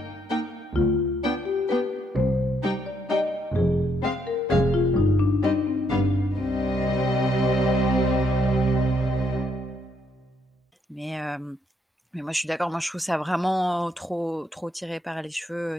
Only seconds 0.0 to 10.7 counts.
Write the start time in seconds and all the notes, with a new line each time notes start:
Already playing: D#5
0.30 A#3 D#4 G5
0.76 D2 F4
1.23 B3 D4 G5
1.45 G4
1.69 B3 D4 B4 G5
2.16 C2 C5
2.63 G3 D#4 G5
2.86 D5
3.10 G3 D#4 D#5 G5
3.56 F1 F2 G#4
4.03 G#3 C4 F5
4.27 A#4
4.49 F1 F2 G#3 C#4 G#4 F5
4.74 F4
4.96 G1 G2 D#4
5.19 D4
5.43 G3 C4 D#4 D#5
5.67 C4
5.90 G1 G2 G3 B3 D4 F5
6.37 C2 C3 G3 C4 D#5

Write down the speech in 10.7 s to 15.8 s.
Mais mais moi, je suis d'accord. Moi, je trouve ça vraiment trop, trop tiré par les cheveux.